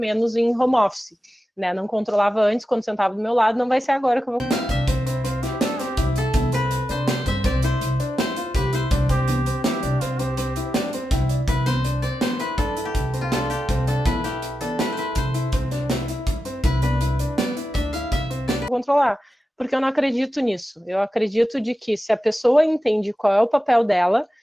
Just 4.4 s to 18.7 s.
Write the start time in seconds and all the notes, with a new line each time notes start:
Already playing: D5 E5 G5
4.51 E4 F5, snare, closed hi-hat
4.69 C2 D4 E5, kick, closed hi-hat
4.88 C2 C4, kick, closed hi-hat
5.06 C4 E4, closed hi-hat
5.24 C4 F4, closed hi-hat
5.43 E4 G4, snare, closed hi-hat
5.61 D4 A4, snare, closed hi-hat
5.79 C4 G4, snare, closed hi-hat
5.97 C2 E4, kick, closed hi-hat
6.16 A4, closed hi-hat
6.34 C2 E3 B3 D4 E4, kick, closed hi-hat
6.52 C4 B4, closed hi-hat
6.71 closed hi-hat
6.89 C3 D4 C5, closed hi-hat
7.08 C5, snare, closed hi-hat
7.26 G2 C4 E5, kick, closed hi-hat
7.44 C2 C4 D5, kick, closed hi-hat
7.62 E4 C5, closed hi-hat
7.81 C2, closed hi-hat
8.00 D4, closed hi-hat
8.18 E4 C5, snare, closed hi-hat
8.36 F4, closed hi-hat
8.55 C2 G4 B4, kick, closed hi-hat
8.73 E4 C5, closed hi-hat
8.91 C2 D4, kick, closed hi-hat
9.09 C4 G4, kick, closed hi-hat
9.28 E3 B3 D4, closed hi-hat
9.46 C4, closed hi-hat
9.64 E3 B3 D4 E4 G4, snare, closed hi-hat
9.83 C2 D4, closed hi-hat
10.00 C2 C4 F4, closed hi-hat
10.19 C4 G4, closed hi-hat
10.37 C4, closed hi-hat
10.56 E4, closed hi-hat
10.74 D4, snare, closed hi-hat
10.93 C4, closed hi-hat
11.11 C2 E4 G5, kick, snare, closed hi-hat
11.29 D5, closed hi-hat
11.48 C2 E4 B4, kick, closed hi-hat
11.66 E3 B3 C4 D4 C5, snare, closed hi-hat
11.84 D4, closed hi-hat
12.02 C4 D5, closed hi-hat
12.21 E3 B3 D4 C5, snare, closed hi-hat
12.40 E4 B4, closed hi-hat
12.58 G2 D4 A4, kick, closed hi-hat
12.77 E4, closed hi-hat
12.85 G4
12.95 C2, kick, closed hi-hat
13.13 C4, closed hi-hat
13.21 F4
13.32 D4 A4, snare, closed hi-hat
13.50 G4, closed hi-hat
13.69 C2 C4, kick, closed hi-hat
13.87 D4 A4, closed hi-hat
14.06 B1 E3 B3 E4 B4, kick, closed hi-hat
14.24 E4 G4, snare, closed hi-hat
14.42 closed hi-hat
14.61 E3 B3 D4 A4, closed hi-hat
14.79 E4 B4, snare, closed hi-hat
14.92 C5
14.97 E4 B4, closed hi-hat
15.15 C3 C5, kick, closed hi-hat
15.34 E4, closed hi-hat
15.52 C2 C4, kick, closed hi-hat
15.71 D4, snare, closed hi-hat
15.90 E4, snare, closed hi-hat
16.08 E4, closed hi-hat
16.27 G2, kick, closed hi-hat
16.45 C4, closed hi-hat
16.64 C2 E4 B4, kick, closed hi-hat
16.82 G3 B3 D4 B4, closed hi-hat
17.01 E4, closed hi-hat
17.19 D4, closed hi-hat
17.38 G3 B3 D4 D5, snare, closed hi-hat
17.57 E4, closed hi-hat
17.74 D2 D4 E5, kick, closed hi-hat
17.93 E4 F5, closed hi-hat
18.12 C2 E5, kick, snare, closed hi-hat
18.30 C4, closed hi-hat
18.48 D4 D5, snare, closed hi-hat
18.62 B4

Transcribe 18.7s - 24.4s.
controlar. Porque eu não acredito nisso. Eu acredito de que se a pessoa entende qual é o papel dela,